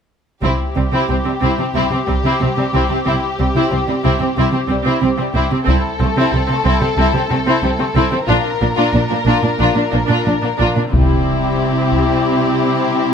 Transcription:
0.42 double bass section C2, cello section C3, viola section C4, violin section E4 G4, taiko
0.75 double bass section C2, cello section C3, violin section G3, viola section C4
0.92 cello section C3, viola section C4, violin section E4
1.09 double bass section C2, cello section C3, viola section C4, violin section C4
1.25 cello section C3, violin section G3, viola section C4
1.41 double bass section C2, cello section C3, viola section C4, violin section E4
1.59 cello section C3, viola section C4, violin section C4
1.74 double bass section C2, cello section C3, viola section C4, violin section E4
1.91 cello section C3, viola section C4, violin section C4
2.07 double bass section C2, cello section C3, violin section G3, viola section C4
2.23 cello section C3, viola section C4, violin section E4
2.40 double bass section C2, cello section C3, viola section C4, violin section C4
2.57 cello section C3, violin section G3, viola section C4
2.73 double bass section C2, cello section C3, viola section C4, violin section E4
2.89 cello section C3, violin section C4, viola section C4
3.06 double bass section C2, cello section C3, viola section C4, violin section E4
3.38 double bass section C2, cello section C3, violin section G3, viola section C4
3.55 cello section C3, viola section C4, violin section E4
3.71 double bass section C2, cello section C3, violin section C4, viola section C4
3.87 cello section C3, violin section G3, viola section C4
4.04 double bass section C2, cello section C3, viola section C4, violin section E4
4.19 cello section C3, viola section C4, violin section C4
4.36 double bass section C2, cello section C3, viola section C4, violin section E4
4.52 cello section C3, viola section C4, violin section C4
4.68 double bass section C2, cello section C3, violin section G3, viola section C4
4.84 cello section C3, viola section C4, violin section E4
5.01 double bass section C2, cello section C3, viola section C4, violin section C4
5.18 cello section C3, violin section G3, viola section C4
5.34 double bass section C2, cello section C3, viola section C4, violin section E4
5.51 cello section C3, viola section C4, violin section C4
5.65 double bass section C2, cello section C3, viola section C4, violin section E4 A4, taiko
5.99 double bass section C2, cello section C3, viola section C4
6.04 violin section A3
6.16 cello section C3, viola section C4, violin section E4
6.31 double bass section C2, cello section C3, viola section C4
6.36 violin section C4
6.48 cello section C3, viola section C4
6.52 violin section A3
6.64 double bass section C2, cello section C3, viola section C4, violin section E4
6.80 cello section C3, viola section C4, violin section C4
6.96 double bass section C2, cello section C3, viola section C4, violin section E4
7.13 cello section C3, viola section C4, violin section C4
7.30 double bass section C2, cello section C3, violin section A3, viola section C4
7.46 cello section C3, viola section C4, violin section E4
7.62 double bass section C2, cello section C3, viola section C4, violin section C4
7.79 cello section C3, violin section A3, viola section C4
7.95 double bass section C2, cello section C3, viola section C4, violin section E4
8.11 cello section C3, violin section C4, viola section C4
8.27 double bass section A#1, cello section A#2, viola section D4, violin section F4 A#4
8.61 double bass section A#1, cello section A#2, violin section A#3, viola section D4
8.76 cello section A#2, viola section D4, violin section F4
8.93 double bass section A#1, cello section A#2, violin section D4, viola section D4
9.10 cello section A#2, violin section A#3, viola section D4
9.26 double bass section A#1, cello section A#2, viola section D4, violin section F4
9.43 cello section A#2, viola section D4, violin section D4
9.59 double bass section A#1, cello section A#2, viola section D4, violin section F4
9.74 cello section A#2, viola section D4, violin section D4
9.91 double bass section A#1, cello section A#2, violin section A#3, viola section D4
10.07 cello section A#2, viola section D4, violin section F4
10.25 double bass section A#1, cello section A#2, viola section D4, violin section D4
10.42 cello section A#2, violin section A#3, viola section D4
10.57 double bass section A#1, cello section A#2, viola section D4, violin section F4
10.75 cello section A#2, viola section D4, violin section D4
10.91 double bass section C2, cello section C3, french horn section G3 E4, viola section C4, violin section E4 G4, taiko, impact
11.92 taiko

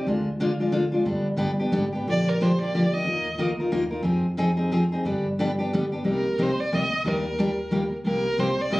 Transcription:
0.06 upright bass D2, steel-string acoustic guitar D3 G#3 D4 F4
0.40 steel-string acoustic guitar D3 G#3 D4 F4
0.60 steel-string acoustic guitar G#3 D4 F4
0.72 steel-string acoustic guitar D3 G#3 D4 F4
0.92 steel-string acoustic guitar G#3 D4 F4
1.05 upright bass G1, steel-string acoustic guitar D3 G3 B3 D4 G4
1.37 upright bass G1, steel-string acoustic guitar D3 G3 B3 D4 G4
1.60 steel-string acoustic guitar B3 D4 G4
1.72 upright bass G#1, steel-string acoustic guitar D3 G3 B3 D4 G4
1.93 steel-string acoustic guitar B3 D4 G4
2.07 upright bass A#1, steel-string acoustic guitar D3 F3 A#3 D4 G4, violin D5
2.29 violin A#4
2.41 steel-string acoustic guitar D3 F3 A#3 D4 G4, violin C5
2.62 steel-string acoustic guitar A#3 D4 G4, violin D5
2.74 steel-string acoustic guitar D3 F3 A#3 D4 G4
2.94 steel-string acoustic guitar A#3 D4 G4, violin D#5
3.05 upright bass D#2, steel-string acoustic guitar D#3 A#3 D#4 F4 A#4
3.38 upright bass D2, steel-string acoustic guitar D#3 A#3 D#4 F4 A#4
3.60 steel-string acoustic guitar D#4 F4 A#4
3.72 upright bass D#2, steel-string acoustic guitar D#3 A#3 D#4 F4 A#4
3.91 steel-string acoustic guitar D#4 F4 A#4
4.03 upright bass F2, steel-string acoustic guitar F3 C4 D#4 G#4
4.37 steel-string acoustic guitar F3 C4 D#4 G#4
4.57 steel-string acoustic guitar C4 D#4 G#4
4.72 steel-string acoustic guitar F3 C4 D#4 G#4
4.92 steel-string acoustic guitar C4 D#4 G#4
5.05 upright bass G2, steel-string acoustic guitar D3 G3 B3 D4 G4
5.39 steel-string acoustic guitar D3 G3 B3 D4 G4
5.59 steel-string acoustic guitar B3 D4 G4
5.73 steel-string acoustic guitar D3 G3 B3 D4 G4
5.92 steel-string acoustic guitar B3 D4 G4
6.04 upright bass C2, steel-string acoustic guitar C3 G3 A#3 D#4 G4
6.09 violin A#4
6.38 upright bass C2, steel-string acoustic guitar C3 G3 A#3 D#4 G4
6.42 violin C5
6.60 violin D5
6.72 upright bass D2, steel-string acoustic guitar C3 G3 A#3 D#4 G4, violin D#5
7.04 upright bass D#2, steel-string acoustic guitar D#3 G3 A#3 D4 G4, violin A#4
7.39 steel-string acoustic guitar D#3 G3 A#3 D4 G4
7.71 steel-string acoustic guitar D#3 G3 A#3 D4 G4
8.05 upright bass C2, steel-string acoustic guitar C3 G3 A#3 D#4 G4, violin A#4
8.38 steel-string acoustic guitar C3 G3 A#3 D#4 G4, violin C5
8.61 violin D5
8.70 steel-string acoustic guitar C3 G3 A#3 D#4 G4, violin D#5

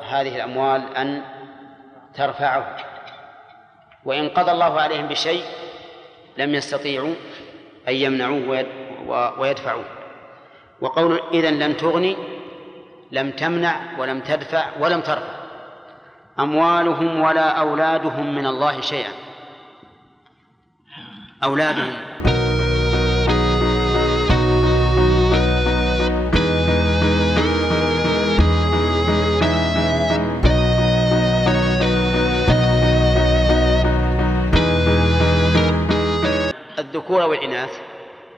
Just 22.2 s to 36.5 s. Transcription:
22.23 upright bass B1, string section B2 D#3 F#3 D#4 F#4, grand piano F#3 B3 D#4
22.28 lead electric guitar A#4
22.59 grand piano F#3 B3 D#4
22.93 grand piano F#3 B3 D#4
23.27 grand piano F#3 B3 D#4, lead electric guitar G#4
23.61 grand piano F#3 B3 D#4
23.94 grand piano F#3 B3 D#4
24.29 upright bass B1, grand piano F#3 B3 D#4, lead electric guitar F#4
24.63 grand piano F#3 B3 D#4
24.97 grand piano F#3 B3 D#4
25.31 grand piano F#3 B3 D#4, lead electric guitar B4
25.66 grand piano F#3 B3 D#4
26.00 grand piano F#3 B3 D#4
26.32 upright bass E2, grand piano E3 G#3 D#4, string section E3 G#3 D#4 G#4, lead electric guitar B4
26.67 grand piano E3 G#3 D#4
27.01 grand piano E3 G#3 D#4
27.36 grand piano E3 G#3 D#4, lead electric guitar A#4
27.70 grand piano E3 G#3 D#4
28.04 grand piano E3 G#3 D#4
28.38 upright bass E2, grand piano E3 G#3 D#4, string section C#4, lead electric guitar G#4
28.73 grand piano E3 G#3 D#4
29.07 grand piano E3 G#3 D#4
29.41 grand piano E3 G#3 D#4, lead electric guitar E5
29.76 grand piano E3 G#3 D#4
30.10 grand piano E3 G#3 D#4
30.42 upright bass B1, string section D#3 F#3 D#4 F#4, grand piano F#3 B3 D#4, lead electric guitar D#5
30.78 grand piano F#3 B3 D#4
31.11 grand piano F#3 B3 D#4
31.46 grand piano F#3 B3 D#4, lead electric guitar C#5
31.80 grand piano F#3 B3 D#4, lead electric guitar B4
32.14 grand piano F#3 B3 D#4
32.47 upright bass B1, grand piano F#3 B3 D#4, lead electric guitar D#5
32.82 grand piano F#3 B3 D#4
33.15 grand piano F#3 B3 D#4
33.49 grand piano F#3 B3 D#4
33.84 grand piano F#3 B3 D#4
34.19 grand piano F#3 B3 D#4
34.51 upright bass E2, string section B2 E3 G#3 G#4, grand piano E3 G#3 D#4
34.56 lead electric guitar B4
34.86 grand piano E3 G#3 D#4
35.20 grand piano E3 G#3 D#4
35.54 grand piano E3 G#3 D#4, lead electric guitar A#4
35.88 grand piano E3 G#3 D#4, lead electric guitar G#4
36.22 grand piano E3 G#3 D#4, lead electric guitar C#5

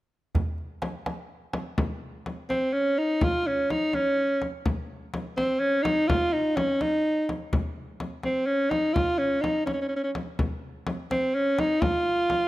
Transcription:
0.35 tombak dum, frame drum
0.58 tombak ka
0.82 tombak tek, frame drum
1.06 tombak tek, frame drum
1.53 tombak tek, frame drum
1.78 frame drum
2.26 frame drum
2.50 alto saxophone C4, frame drum
2.73 alto saxophone C#4
2.98 alto saxophone D#4
3.21 alto saxophone F4, frame drum
3.47 alto saxophone C#4
3.70 alto saxophone D#4, frame drum
3.93 alto saxophone C#4, frame drum
4.42 frame drum
4.66 frame drum
5.14 frame drum
5.37 alto saxophone C4, frame drum
5.60 alto saxophone C#4
5.83 alto saxophone D#4, frame drum
6.08 alto saxophone F4, frame drum
6.33 alto saxophone D#4
6.56 alto saxophone C#4, frame drum
6.81 alto saxophone D#4, frame drum
7.29 frame drum
7.53 frame drum
8.00 frame drum
8.23 alto saxophone C4, frame drum
8.46 alto saxophone C#4
8.70 alto saxophone D#4, frame drum
8.94 alto saxophone F4, frame drum
9.18 alto saxophone C#4
9.41 alto saxophone D#4, frame drum
9.66 alto saxophone C#4, frame drum
9.74 alto saxophone C#4
9.81 alto saxophone C#4
9.89 alto saxophone C#4
9.96 alto saxophone C#4
10.04 alto saxophone C#4
10.15 frame drum
10.39 frame drum
10.87 frame drum
11.11 alto saxophone C4, frame drum
11.35 alto saxophone C#4
11.59 alto saxophone D#4, frame drum
11.81 alto saxophone F4, frame drum
12.30 frame drum

